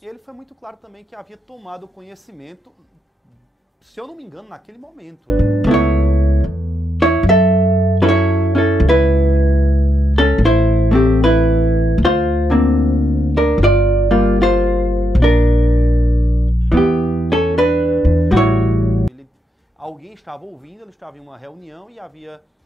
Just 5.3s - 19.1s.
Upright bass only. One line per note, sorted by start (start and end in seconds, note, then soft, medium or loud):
5.39 5.63 G#2 soft
5.64 6.40 C#2 medium
6.44 7.19 E2 medium
7.23 8.77 F#2 medium
8.80 10.35 C#2 medium
10.38 11.93 A1 medium
11.98 13.53 D2 medium
13.58 15.12 G1 medium
15.15 16.69 A#1 medium
16.72 18.00 E2 medium
18.05 18.29 E2 soft
18.31 19.08 A1 medium